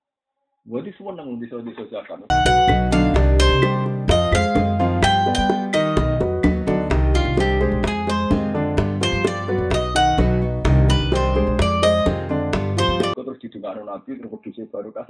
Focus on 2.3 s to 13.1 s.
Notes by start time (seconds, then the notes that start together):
Already playing: B1 F#5
2.45 B1 F#3 F#4 B4 F#5, high bongo
2.68 B1 F#3 B3 D#4 F#4, high bongo, low bongo, claves
2.91 D3 F#3 B3 D4 D#4 F#4 D5 F5
3.14 C2 C3 D#3 G3 D4 G4 D5, high bongo
3.39 C5, high bongo
3.50 C3
3.61 D#3 G3 D4 G4 C5, high bongo, claves
3.86 high bongo
4.08 F2 F3 F4 D#5 F5, muted nylon-string guitar stroke, high bongo
4.31 F2 G#3 G#4 C5 F5, high bongo, claves
4.55 F#2 D#3 G#3 C4 F4, high bongo, low bongo
4.79 D#3 F3 G#3 C4 F4 F5
5.02 G2 G3 B3 F4 G5, high bongo, claves
5.26 B3 B4 D5, high bongo
5.35 G3 G5
5.50 G3 B3 F4, high bongo
5.73 D#3 D#4 D#5, high bongo, claves
5.96 B1, muted nylon-string guitar stroke, high bongo
6.20 F2 F#3 F#4 B4, high bongo
6.43 D#2 F#3 B3 D#4 F#4, low bongo, claves
6.67 D2 D3 F#3 B3 D4 D#4 F#4 D5, low bongo
6.90 C2 C3 D#3 G3 D4 D#4 G4 D#5, high bongo
7.14 G3 D4 F4 G4, high bongo
7.25 C2
7.37 C3 D#3 G3 D4 G4 C5, high bongo
7.61 G3 G#3 D4 G4 G#4 C5, high bongo
7.72 B1
7.83 F2, muted nylon-string guitar stroke, high bongo
7.87 G#4
8.07 G#3 G#4 C5, high bongo
8.30 F2 C3 D#3 G#3 C4 F4, high bongo, low bongo
8.54 D3 G#3 C4 D4 F4 D5
8.77 G2 G3 B3 F4, high bongo
9.00 F3 B3 F4 G4 C5, high bongo
9.12 G2
9.24 G3 B3 F4 D5, high bongo
9.47 F#3 B3 F4 F#4 B4, high bongo
9.58 F2
9.70 B1 D#5, muted nylon-string guitar stroke, high bongo
9.95 D#3 D#4 D#5 F#5, high bongo
10.17 B1 B2 F#3 B3 D#4 F#4 B4, high bongo, low bongo
10.42 B3 D#4 F#4
10.65 C2 C3 D#3 G3 D4 D#4 G4 D#5, high bongo
10.88 G3 D4 G4 B4, high bongo
11.00 C2
11.12 C3 D#3 G3 D4 G4 C5, high bongo
11.35 G3 G#3 D4 G4 G#4 C5, high bongo
11.47 B1
11.59 F2 D5, muted nylon-string guitar stroke, high bongo
11.82 G#3 G#4 C5 D#5, high bongo
12.06 F2 C3 D#3 G#3 C4 F4, high bongo, low bongo
12.29 D3 G#3 C4 D4 F4 D5
12.53 G2 G3 B3 F4, high bongo
12.77 F3 B3 F4 G4 C5, high bongo
12.88 G2
13.00 G3 B3 F4 D5, high bongo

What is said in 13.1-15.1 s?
Kau terus didengar nabi terus kudusnya baru